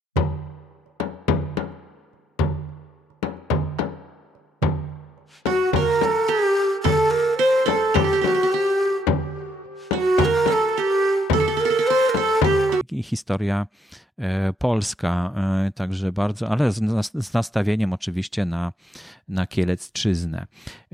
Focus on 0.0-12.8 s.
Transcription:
0.16 darbuka dum, frame drum
0.30 darbuka ka
0.45 darbuka ka
0.86 darbuka ka
1.00 darbuka tek, frame drum
1.14 darbuka ka
1.28 darbuka dum, frame drum
1.57 darbuka tek, frame drum
1.72 darbuka ka
2.13 darbuka ka
2.39 frame drum, darbuka dum
2.54 darbuka ka
2.69 darbuka ka
3.10 darbuka ka
3.23 darbuka tek, frame drum
3.37 darbuka ka
3.50 frame drum, darbuka dum
3.79 darbuka tek, frame drum
3.92 darbuka ka
4.35 darbuka ka
4.62 darbuka dum, frame drum
4.76 darbuka ka
4.90 darbuka ka
5.18 darbuka ka
5.46 F#4, darbuka tek, frame drum
5.73 A#4, darbuka dum, frame drum
6.01 A4, darbuka tek, frame drum
6.28 G4
6.58 darbuka ka
6.83 A4, frame drum, darbuka dum
7.11 A#4
7.38 C5, darbuka ka
7.66 A4, darbuka tek, frame drum
7.94 G4, frame drum, darbuka dum
8.04 G4
8.13 G4
8.21 F#4 G4, frame drum
8.26 G4, darbuka tek
8.34 G4
8.40 G4, darbuka ka
8.53 G4
8.81 darbuka ka
9.07 frame drum, darbuka dum
9.23 darbuka ka
9.37 darbuka ka
9.65 darbuka ka
9.91 F#4, darbuka tek, frame drum
9.97 F#4
10.18 A#4, frame drum, darbuka dum
10.25 A#4
10.46 A4, darbuka tek, frame drum
10.52 A4
10.62 darbuka ka
10.69 A4
10.77 G4
11.04 darbuka ka
11.30 A4, frame drum, darbuka dum
11.34 A4
11.40 A4
11.48 A4
11.57 A4 A#4, darbuka ka
11.65 A4
11.70 A4
11.79 A4
11.87 C5, darbuka ka
12.00 darbuka ka
12.09 A#4
12.14 A4, darbuka tek, frame drum
12.27 darbuka ka
12.42 G4, frame drum, darbuka dum
12.69 F#4, darbuka tek
12.73 F#4

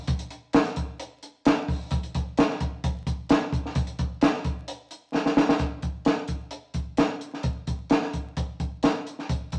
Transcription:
0.07 kick, closed hi-hat
0.19 closed hi-hat
0.30 closed hi-hat
0.53 snare, closed hi-hat
0.65 snare, closed hi-hat
0.76 kick, closed hi-hat
1.00 closed hi-hat
1.23 closed hi-hat
1.45 snare, closed hi-hat
1.68 kick, open hi-hat
1.91 kick, closed hi-hat
2.03 closed hi-hat
2.15 kick, closed hi-hat
2.38 snare, closed hi-hat
2.50 snare
2.61 kick, closed hi-hat
2.84 kick, closed hi-hat
3.07 kick, closed hi-hat
3.29 snare, closed hi-hat
3.52 kick, closed hi-hat
3.66 snare
3.75 kick, closed hi-hat
3.87 closed hi-hat
3.99 kick, closed hi-hat
4.21 snare, closed hi-hat
4.34 snare
4.44 kick, closed hi-hat
4.68 closed hi-hat
4.91 closed hi-hat
5.14 snare
5.26 snare
5.37 snare
5.49 snare
5.59 kick, closed hi-hat
5.82 kick, closed hi-hat
6.05 snare, closed hi-hat
6.28 kick, closed hi-hat
6.51 closed hi-hat
6.74 kick, closed hi-hat
6.97 snare, closed hi-hat
7.21 closed hi-hat
7.34 snare
7.43 kick, closed hi-hat
7.67 kick, closed hi-hat
7.90 snare, closed hi-hat
8.02 snare
8.13 kick, closed hi-hat
8.37 kick, closed hi-hat
8.60 kick, closed hi-hat
8.83 snare, closed hi-hat
9.07 closed hi-hat
9.19 snare
9.29 kick, closed hi-hat
9.52 kick, closed hi-hat

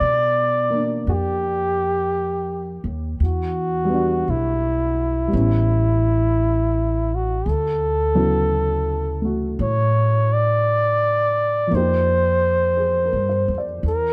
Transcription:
Already playing: G3 D4 F4 A#4 C5 D5
0.01 B2
0.70 A#3
0.74 D4
1.07 F2 F#4 G4
2.84 D#2
3.20 E2
3.24 F#4
3.85 G3
3.89 B3 D4
3.95 F#4
4.28 B1 E4
5.28 G3 B3
5.33 A1 C#4
5.39 E4
7.15 F#4
7.46 D2 A4
8.15 C#3 F#3 B3 E4
9.22 A3 F#4
9.59 A2 C#5
10.33 D5
11.67 F3 A#3
11.72 F2 D#4 C5
11.77 G4
12.77 G#4
13.05 A#4
13.13 G2
13.29 C5
13.48 F2
13.58 D5
13.83 E2
13.88 A#4

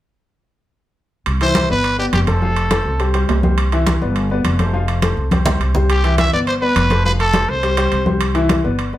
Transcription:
1.26 C2, high conga, high timbale
1.40 E3 E4 C5 E5, high conga, high timbale
1.55 high conga, high timbale
1.70 G1 B3 B4 D5
1.84 high conga, high timbale
1.98 B3 G4 B4 D5, high conga
2.13 F1 G4, high conga, high timbale
2.27 A3 A4 C5, high conga, high timbale
2.42 F3 F4 F5, high conga
2.56 high conga, high timbale
2.71 A3 A4 C5, high conga, high timbale
2.85 C2, high conga
3.00 G3 G4 C5, high conga, high timbale
3.14 G3 G4 C5, high conga, high timbale
3.29 C2, high conga, high timbale, low timbale
3.43 G3 G4 C5, high conga
3.58 high conga, high timbale
3.72 E3 E4 E5, high conga, high timbale
3.87 high conga, high timbale
4.01 G1 B3 B4 D5
4.16 high conga, high timbale
4.30 B3 B4 D5, high conga
4.44 F1, high conga, high timbale
4.59 A3 A4 C5, high conga, high timbale
4.73 F3 F4 F5, high conga
4.88 high conga, high timbale
5.02 A3 A4 C5, high conga, high timbale
5.17 C2, high conga
5.31 G3 G4 C5, high conga, high timbale
5.46 G3 G4 C5, low conga, high timbale
5.60 C2, high timbale
5.75 G3 G4 C5, low conga
5.90 G4, high conga, high timbale
6.04 E3 E4 E5, high conga, high timbale
6.18 E5, high conga, high timbale
6.33 G1 B3 B4 D5
6.47 C5, high conga, high timbale
6.61 B3 B4 D5, high conga
6.76 F1, high conga, high timbale
6.90 A3 A4 C5, high conga, high timbale
7.05 F3 F4 B4 F5, high conga
7.19 A4, high conga, high timbale
7.33 A3 A4 C5, high conga, high timbale
7.48 C2 C5, high conga
7.63 G3 G4 C5, high conga, high timbale
7.77 G3 G4 C5, high conga, high timbale
7.92 C2, high conga, high timbale
8.06 G3 G4 C5, high conga
8.21 high conga, high timbale
8.35 E3 E4 E5, high conga, high timbale
8.49 high conga, high timbale
8.64 G1 B3 B4 D5
8.79 high conga, high timbale
8.93 B3 B4 D5, high conga

